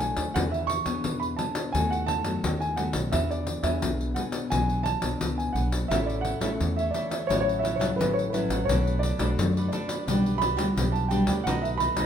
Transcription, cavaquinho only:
5.91 E4 A4 C#5 E5
6.25 E4 A4 C#5 E5
6.41 E4 A4 C#5 E5
6.79 A4 C#5 E5
6.94 E4 A4 C#5 E5
7.10 A4 C#5 E5
7.29 E4 A4 C#5 F#5
7.63 E4 A4 C#5 F#5
7.80 E4 A4 C#5 F#5
7.99 E4 A4 C#5 F#5
8.33 E4 A4 C#5 F#5
8.50 A4 C#5 F#5
8.70 D4 A4 B4
9.04 D4 A4 B4 D5
9.19 D4 A4 B4 D5
9.57 A4 B4 D5
9.72 D4 A4 B4 D5
9.88 A4 B4 D5
10.07 F#4 G4 B4 D5
10.41 F#4 G4 B4 D5
10.57 F#4 G4 B4 D5
10.76 F#4 G4 B4 D5
11.10 F#4 G4 B4 D5
11.27 G4 B4 D5
11.47 D#4 A4 B4 D#5
11.81 D#4 A4 B4 D#5
11.97 D#4 A4 B4 D#5

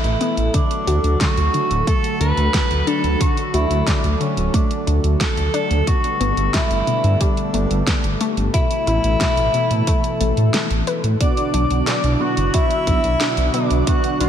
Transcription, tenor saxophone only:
Already playing: E4
0.54 D4
1.21 F#4
1.87 A4
2.21 B4
2.87 A4
3.21 F#4
3.54 E4
3.87 D4
4.21 C#4
4.54 D4
5.21 A4
5.87 F#4
6.54 E4
7.21 D4
8.54 E4
11.21 D4
11.87 D4
12.21 F#4
12.54 E4
13.54 D4
13.87 F#4
14.21 F#4

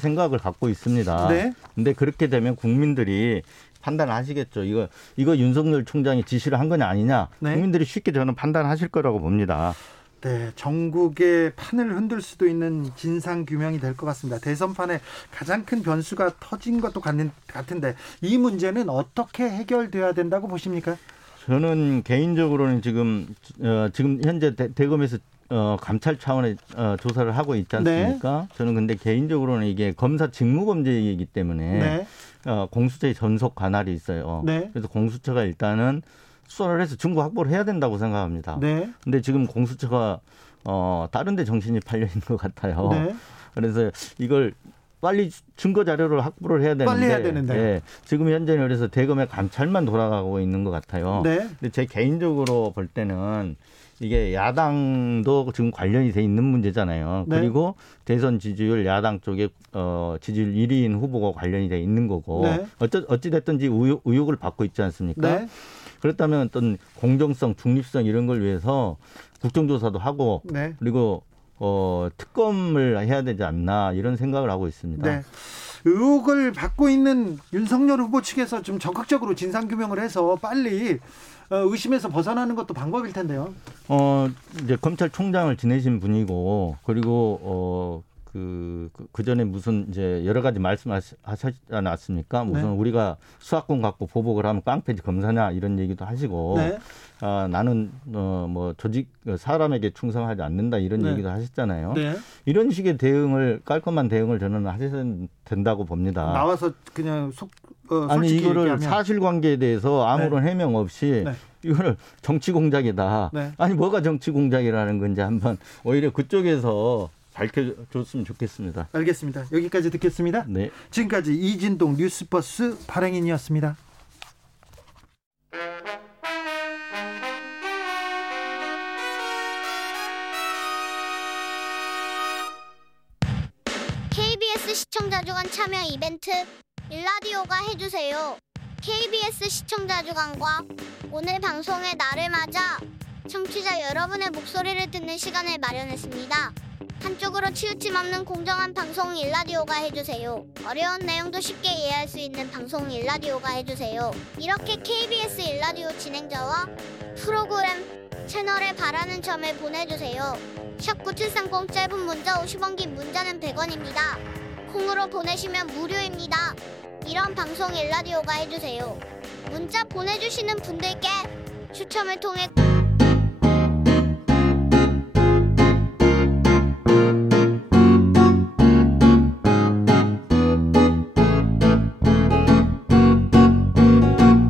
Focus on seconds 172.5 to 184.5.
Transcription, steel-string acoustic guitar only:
172.57 D#3 F#3 C4 D#4 G#4
173.00 D#3 F#3 C4 D#4 G#4
173.43 D#3 F#3 C4 D#4 G#4
173.86 D#3 F#3 C4 D#4 G#4
174.28 C#3 G#3 C4 F4 G#4
174.71 C#3 G#3 C4 F4 G#4
175.15 C#3 G#3 C4 F4 G#4
175.57 C#3 G#3 C4 F4 G#4
176.00 C#3 F3 G#3 C#4 F4 A#4
176.45 C#3 F3 G#3 C#4 F4 A#4
176.88 C#3 F3 G#3 C#4 F4 A#4
177.31 C#3 F3 G#3 C#4 F4 A#4
177.73 C#3 F3 A#3 C#4 F#4
178.14 C#3 F3 A#3 C#4 F#4
178.59 C#3 F3 A#3 C#4 F#4
179.01 C#3 F3 A#3 C#4 F#4
179.45 C#3 F#3 C#4 D#4 G#4
179.87 C#3 F#3 C#4 D#4 G#4
180.30 E3 B3 D4 G#4
180.74 E3 B3 D4 G#4
181.16 C#3 E3 A3 C#4 G#4
181.61 C#3 E3 A3 C#4 G#4
182.04 C#3 E3 A3 C#4 G#4
182.30 A3 C#4 G#4
182.47 C#3 E3 A3 C#4 G#4
182.90 C#3 E3 A#3 C#4 F#4
183.33 C#3 E3 A#3 C#4 F#4
183.76 C#3 E3 A#3 C#4 F#4
184.02 A#3 C#4 F#4
184.18 C#3 E3 A#3 C#4 F#4

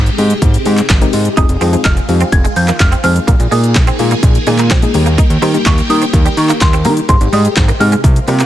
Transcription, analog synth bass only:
Already playing: G#1
0.18 G#2
0.42 G#1
0.66 G#2
0.90 G#1
1.13 G#2
1.37 F1
1.49 F1
1.61 F2
1.85 F1
2.09 F2
2.32 F1
2.56 F2
2.80 F1
3.04 F2
3.28 A#1
3.40 A#1
3.52 A#2
3.76 A#1
3.99 A#2
4.23 A#1
4.47 A#2
4.71 A#1
4.94 D#2
5.30 D#2
5.42 D#3
5.66 D#2
5.90 D#3
6.13 D#2
6.37 D#3
6.61 D#2
6.85 D#3
7.09 G#1
7.21 G#1
7.33 G#2
7.57 G#1
7.80 G#2
8.04 C2
8.28 C3

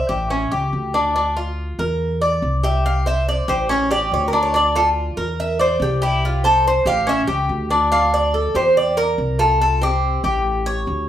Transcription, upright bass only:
0.09 A1
0.52 C#2
0.73 D2
1.79 E2
2.42 C2
3.48 A1
4.12 D2
5.17 E2
5.80 C2
6.85 A1
7.28 C#2
7.49 D2
8.54 E2
9.18 C2
10.24 A1
10.87 D2

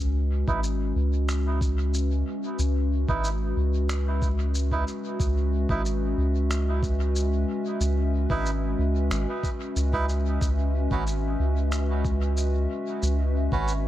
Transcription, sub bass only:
0.00 C#2
0.48 G#1
0.96 C#2
2.59 C#2
3.08 G#1
3.57 C#2
5.20 C#2
5.69 G#1
6.18 C#2
7.81 C#2
8.30 G#1
8.79 C#2
9.11 G#1
9.76 C#2
10.41 C#2
10.91 G#1
11.40 C#2
13.03 C#2
13.52 G#1

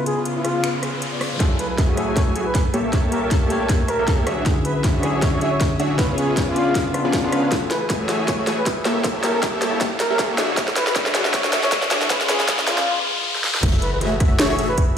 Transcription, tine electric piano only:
Already playing: C#3 B3 F4
1.38 F#3 E4 G#4 A4
1.95 F#3 E4 G#4
1.99 A4
2.92 G4 C#5
3.48 A3 G4 A#4
3.52 C#5
4.44 D3 C#4 E4 F#4
4.48 G#4
5.01 D3 C#4 E4 F#4
5.05 G#4
5.97 C#3 B3
6.01 F4
6.55 C#3 B3 D4 F4
6.93 C#3 B3 D4 F4
7.23 C#3 B3 D4 F4

